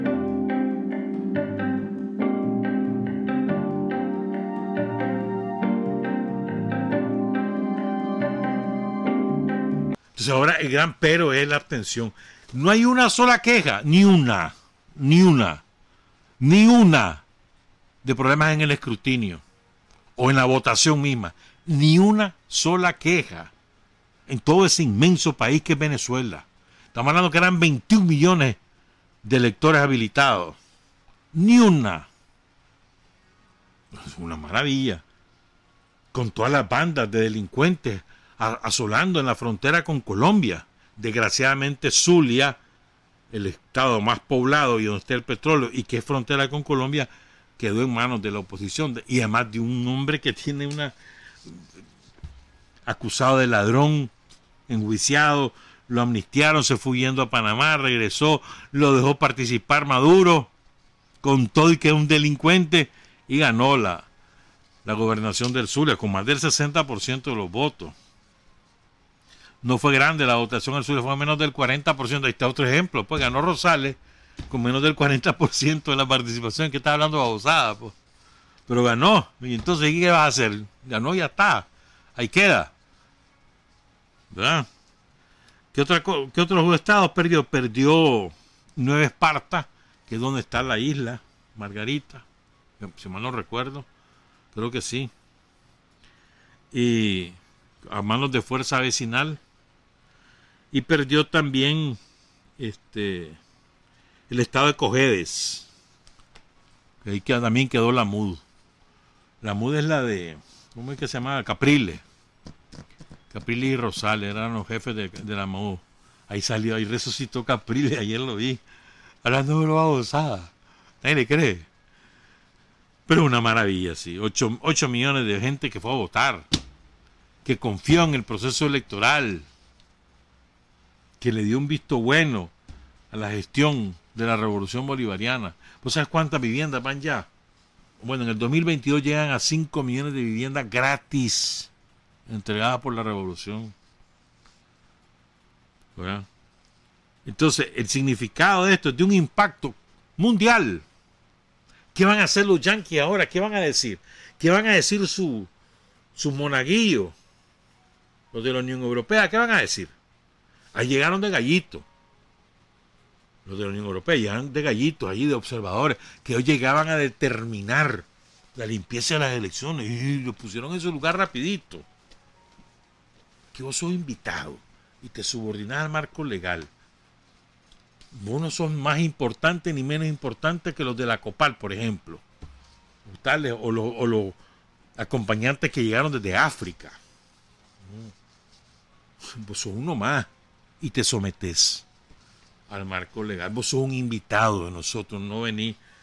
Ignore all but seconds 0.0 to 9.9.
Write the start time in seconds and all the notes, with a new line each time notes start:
0.04 F1 G#3 C4 D4 F4 G4, muted conga, low conga
0.28 muted conga
0.50 C4
0.71 high conga
0.91 muted clean electric guitar stroke, muted conga
1.14 muted conga, high conga
1.35 G#1 D4
1.57 C4, high conga
1.77 high conga
1.98 muted conga
2.19 G#3 A#3 C4 D4 F4 G4, muted fingered electric bass stroke
2.43 A#1, high conga
2.65 C4
2.85 A#1, muted conga, low conga
3.06 F#1, muted clean electric guitar stroke
3.29 C4
3.47 G1 G3 A#3 D4 F4 G4 F5 A#5, low conga
3.71 muted conga
3.91 C4
4.14 high conga
4.34 muted clean electric guitar stroke, muted conga
4.56 muted conga, high conga
4.77 A#1 D4
5.00 C4, high conga
5.21 muted conga, high conga
5.41 muted conga
5.62 G3 A#3 D4 F4 A#4, muted fingered electric bass stroke
5.86 C2, high conga
6.05 C4, muted conga
6.28 C2, low conga
6.49 A1, muted clean electric guitar stroke
6.72 C4
6.90 A#1 G#3 C4 D4 F4 G4 D5 G5 C6, low conga
7.14 muted conga
7.35 C4
7.57 high conga
7.77 muted clean electric guitar stroke, muted conga
8.00 high conga
8.20 C2 D4
8.43 C4, high conga
8.64 muted conga, high conga
9.05 G#3 A#3 C4 D4 F4 G4, muted fingered electric bass stroke
9.29 D2, high conga
9.49 C4, muted conga
9.71 D2, muted conga, low conga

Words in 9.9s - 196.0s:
Entonces ahora el gran pero es la abstención. No hay una sola queja, ni una, ni una, ni una de problemas en el escrutinio o en la votación misma. Ni una sola queja en todo ese inmenso país que es Venezuela. Estamos hablando que eran 21 millones de electores habilitados. Ni una. Es una maravilla. Con todas las bandas de delincuentes asolando en la frontera con Colombia. Desgraciadamente Zulia, el estado más poblado y donde está el petróleo y que es frontera con Colombia, quedó en manos de la oposición y además de un hombre que tiene una acusado de ladrón, enjuiciado, lo amnistiaron, se fue yendo a Panamá, regresó, lo dejó participar Maduro, con todo y que es un delincuente, y ganó la, la gobernación del Zulia con más del 60% de los votos. No fue grande la votación del Zulia, fue menos del 40%. Ahí está otro ejemplo, pues ganó Rosales con menos del 40% de la participación, que está hablando babosada, pues. Pero ganó. Y entonces, ¿qué va a hacer? Ganó y ya está. Ahí queda. ¿Verdad? ¿Qué, otra, ¿Qué otros estados perdió? Perdió Nueva Esparta, que es donde está la isla, Margarita, si mal no recuerdo, creo que sí. Y a manos de fuerza vecinal. Y perdió también este el estado de Cojedes. Ahí que también quedó la MUD. La MUD es la de, ¿cómo es que se llama? Capriles. Capriles y Rosales eran los jefes de, la MUD. Ahí salió, ahí resucitó Capriles, ayer lo vi. Hablando de lo abusada. Nadie le cree. Pero una maravilla, sí. 8 millones de gente que fue a votar. Que confió en el proceso electoral. Que le dio un visto bueno a la gestión de la revolución bolivariana. ¿Vos sabes cuántas viviendas van ya? Bueno, en el 2022 llegan a 5 millones de viviendas gratis entregadas por la revolución. Entonces, el significado de esto es de un impacto mundial. ¿Qué van a hacer los yanquis ahora? ¿Qué van a decir? ¿Qué van a decir sus su monaguillos? Los de la Unión Europea, ¿qué van a decir? Ahí llegaron de gallito los de la Unión Europea, llegaban de gallitos allí, de observadores, que hoy llegaban a determinar la limpieza de las elecciones y lo pusieron en su lugar rapidito. Que vos sos invitado y te subordinás al marco legal. Vos no sos más importante ni menos importante que los de la COPAL, por ejemplo. o, los, o los acompañantes que llegaron desde África. Vos sos uno más y te sometes al marco legal. Vos sos un invitado de nosotros, no venís